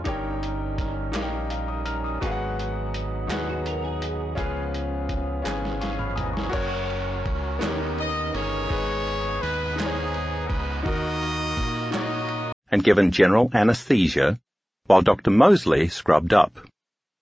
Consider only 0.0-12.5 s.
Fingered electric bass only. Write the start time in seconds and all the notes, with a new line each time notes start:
0.06 G1
1.14 A#1
2.22 G#1
3.28 D#2
4.37 C#2
5.46 G#1
6.53 F#1
7.25 C#2
7.62 D#2
8.34 G1
8.71 G#1
9.43 D#2
10.50 C#2
10.86 D#2
11.57 A#2